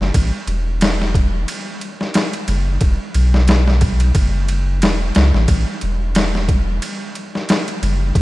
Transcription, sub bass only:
Already playing: F#1
0.15 A1
0.47 E1
2.48 F#1
2.81 E1
3.15 B1
4.15 F#1
4.82 E1
5.16 C#2
5.34 A1
5.49 A1
5.83 E1
7.82 F#1
8.15 E1

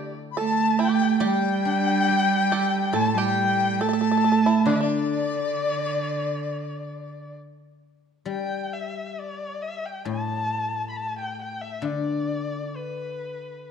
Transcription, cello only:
Already playing: D3
0.36 A3
1.24 G3
2.93 A3
3.13 G3
3.80 A3
4.65 D3
4.81 D3

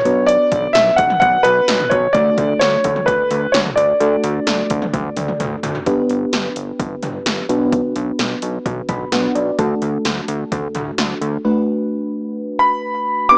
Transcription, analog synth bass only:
0.05 B1
0.52 B1
0.75 B1
0.99 B1
1.22 B1
1.45 B1
1.68 B1
1.91 B1
2.15 D2
2.38 D2
2.61 D2
2.85 D2
3.08 D2
3.31 D2
3.54 D2
3.77 D2
4.00 D2
4.24 D2
4.47 D2
4.71 D2
4.94 D2
5.17 D2
5.40 D2
5.63 D2
5.86 G1
6.10 G1
6.33 G1
6.56 G1
6.79 G1
7.03 G1
7.26 G1
7.49 B1
7.96 B1
8.19 B1
8.42 B1
8.66 B1
8.89 B1
9.12 B1
9.35 B1
9.59 D2
9.82 D2
10.05 D2
10.28 D2
10.52 D2
10.75 D2
10.98 D2
11.21 D2

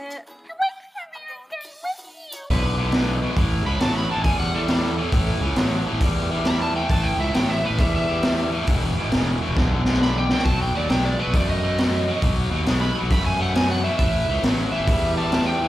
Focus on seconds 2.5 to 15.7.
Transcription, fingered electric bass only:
2.50 B1
3.36 A1
3.65 C#2
3.81 A1
4.17 A1
4.24 E2
5.12 A1
5.40 C#2
5.56 A1
5.93 A1
6.00 E2
6.89 A1
7.17 C#2
7.35 A1
7.70 A1
7.79 E2
8.67 E1
8.95 G#1
9.13 E1
9.49 E1
9.57 B1
10.45 B1
10.73 D#2
10.90 B1
11.27 B1
11.34 F#2
12.22 B1
12.51 D#2
12.66 B1
13.02 B1
13.11 F#2
13.99 A1
14.29 C#2
14.43 A1
14.80 A1
14.87 E2

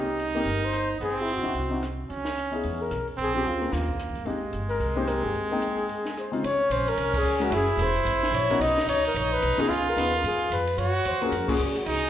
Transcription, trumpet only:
Already playing: D#4
1.01 C4
2.09 C#4
3.18 C4
3.73 A#3
4.26 G#3
6.44 C#4
7.51 E4
8.61 D#4
9.69 F4
10.78 F#4
11.85 D#4

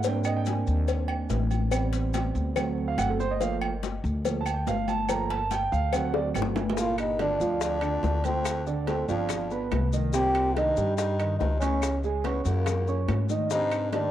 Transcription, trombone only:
6.79 F4
7.00 D#4
7.21 D4
7.63 D4
8.25 C4
8.87 C4
9.08 D4
10.14 G4
10.56 D#4
10.98 D#4
11.39 D#4
11.60 C#4
12.24 B3
12.46 A#3
13.51 D#4
13.92 D4

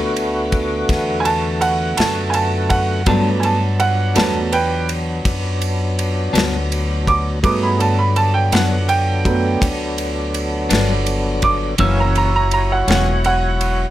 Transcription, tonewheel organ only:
Already playing: D3 A3 B3 F#4
3.08 F#3 B3 D4
7.45 F#3 B3 D#4 G#4
7.78 D3 F#3 B3 D4
11.79 F#3 E4 F#4 C#5

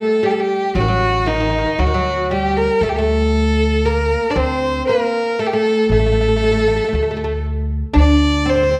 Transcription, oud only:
Already playing: A3
0.23 G3
0.75 F#3
0.81 D#3
0.88 F#3
1.26 D#3
1.34 D#3
1.40 D#3
1.50 D#3
1.58 D#3
1.66 D#3
1.79 F#3
1.86 D#3
1.94 F#3
2.31 G3
2.83 A3
2.99 A3
3.86 A#3
4.30 D4
4.36 C4
4.89 A#3
5.39 A3
5.53 A3
5.92 A3
5.99 A3
6.06 A3
6.12 A3
6.21 A3
6.28 A3
6.36 A3
6.43 A3
6.51 A3
6.59 A3
6.68 A3
6.76 A3
6.84 A3
6.88 A3
6.95 A3
7.02 A3
7.11 A3
7.17 A3
7.24 A3
7.94 D4
8.46 C4
8.55 C4
8.63 C4
8.71 C4

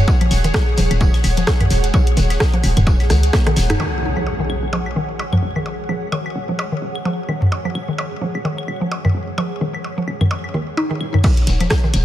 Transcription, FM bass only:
0.31 D#1
0.78 D#1
0.91 D#1
1.24 D#1
1.71 D#1
2.17 D#1
2.64 D#1
2.77 D#1
3.10 C#2
3.57 D#1
4.03 D#1
4.50 D#1
4.63 D#1
4.96 D#1
5.43 D#1
5.89 D#1
6.36 D#1
6.49 D#1
6.82 D#1
7.29 D#1
7.75 D#1
8.22 D#1
8.35 D#1
8.68 D#1
9.15 D#1
9.61 D#1
10.08 D#1
10.21 D#1
10.54 D#2
11.01 D#1
11.47 D#1
11.94 D#1

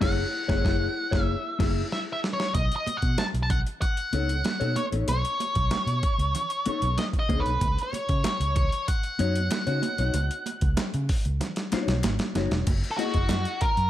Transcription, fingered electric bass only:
0.02 F#1
0.49 F#1
0.65 F#1
1.12 F#1
1.60 F#1
2.55 B1
2.87 muted fingered electric bass stroke
3.03 B2
3.19 muted fingered electric bass stroke
3.34 B1
4.13 C#2
4.61 B2
4.92 A1
5.08 B1
5.56 B1
5.87 B2
6.19 C#2
6.67 muted fingered electric bass stroke
6.82 B1
7.29 C#2
7.46 B1
7.61 C#2
7.93 muted fingered electric bass stroke
8.09 C#3
8.25 muted fingered electric bass stroke
8.40 C#2
9.20 F#2
9.67 C#3
9.99 B1
10.14 C#2
10.62 C#2
10.94 C#3
11.26 C#2
11.73 muted fingered electric bass stroke
11.88 B1
12.04 G#1
12.35 F#1
12.51 E1
12.67 F#1
13.15 F#1
13.30 F#2
13.61 muted fingered electric bass stroke
13.77 F#2

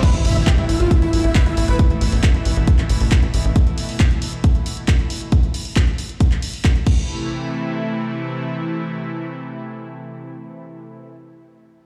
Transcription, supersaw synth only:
0.03 B4
0.14 E4
0.25 E4
0.36 E4
0.46 G4
0.58 E4
0.69 E4
0.80 F4
0.91 E4
1.02 E4
1.13 E4
1.24 E4
1.35 B4
1.46 E4
1.57 E4
1.68 B4

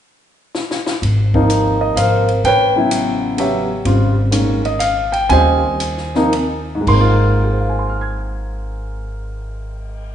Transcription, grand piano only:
1.34 C3 F3 A#3 D#4
1.81 D#5
1.95 C3 F3 A#3 C4 A#4 C5 F5
2.45 B4 C#5 G5
2.76 C#3 F#3 B3 E4
3.37 C#3 F#3 B3 C#4 G4 C#5 E5
3.85 C#3 G3 C4 F4
4.31 A#2 D#3 G#3 C#4
4.66 D#5
4.79 F5
5.12 G5
5.29 C#3 G3 C4 F4 C5 D#5 G#5
6.15 C3 F3 A#3 D#4
6.75 G#2
6.81 G#3
6.88 A#3 C6
6.94 C4
7.01 F4
7.44 G#4
7.52 C5
7.60 F5
7.69 G#5
7.79 C6
7.89 F6
8.01 G#6

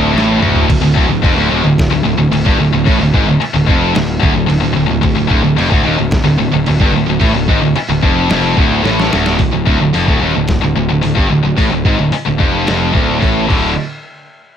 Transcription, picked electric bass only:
Already playing: D1
0.14 A1
0.41 D1
0.70 D1
0.82 D1
0.97 D1
1.09 D1
1.24 F1
1.38 D1
1.52 D#1
1.65 D1
1.91 D1
2.03 D1
2.16 D1
2.29 D1
2.46 G1
2.57 D1
2.72 D1
2.87 A1
2.98 D1
3.14 G#1
3.26 D1
3.39 muted picked electric bass stroke
3.54 D1
3.69 F1
3.95 D1
4.23 D1
4.36 D1
4.49 D1
4.63 D1
4.76 D1
4.88 D1
5.03 D1
5.19 D1
5.30 D1
5.45 D1
5.59 F1
5.72 D1
5.86 D#1
6.00 D1
6.25 D1
6.40 D1
6.53 D1
6.68 D1
6.80 G1
6.95 D1
7.09 D1
7.22 A1
7.35 D1
7.48 G#1
7.63 D1
7.77 muted picked electric bass stroke
7.89 D1
8.03 F1
8.30 F1
8.58 D1
8.84 A1
9.14 D1
9.39 D1
9.53 D1
9.67 D1
9.80 D1
9.95 F1
10.08 D1
10.21 D#1
10.35 D1
10.63 D1
10.76 D1
10.90 D1
11.05 D1
11.17 G1
11.30 D1
11.44 D1
11.58 A1
11.71 D1
11.85 G#1
12.00 D1
12.14 muted picked electric bass stroke
12.27 D1
12.40 F1
12.68 F1
12.94 D1
13.23 A1
13.50 D1

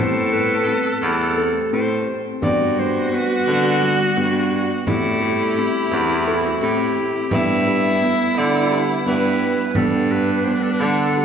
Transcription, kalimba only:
0.00 C4
0.33 A4
0.68 C4
1.38 A4
1.73 C4
2.42 B3
2.78 G3
3.13 B3
3.82 G3
4.17 B3
4.87 C4
5.22 A4
5.58 C4
6.28 A4
6.63 C4
7.33 B3
7.67 G4
8.02 B3
8.71 G4
9.07 B3
9.77 B3
10.12 G4
10.47 B3
11.17 G4

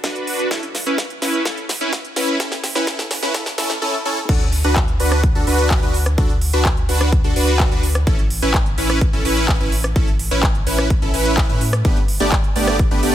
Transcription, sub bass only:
0.04 D2
0.51 A1
0.86 A1
1.22 A1
1.45 A1
1.81 A1
2.16 A1
2.40 A1
2.75 A1
2.87 A1
3.22 A1
3.58 A1
4.29 D2
4.64 D2
5.00 D2
5.35 D2
5.47 D2
5.82 D2
6.18 D2
6.53 D2
6.89 D2
7.24 D2
7.36 D2
7.71 D2
8.07 A1
8.42 A1
8.78 A1
9.13 A1
9.25 A1
9.60 A1
9.96 A1
10.31 A1
10.67 A1
11.02 A1
11.14 A1
11.49 A2
11.85 G1
12.20 G1
12.56 G1
12.91 G1
13.03 G1

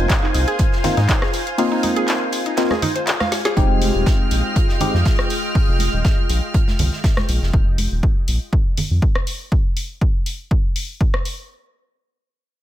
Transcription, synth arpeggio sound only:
0.23 D#4
0.34 D#4
0.48 G#4
0.97 D#4
1.09 D#4
1.22 G#4
1.72 D#4
1.83 D#4
1.96 G#4
2.46 D#4
2.58 D#4
2.71 G#4
2.82 D#4
2.96 C5
3.20 F5
3.45 G#4

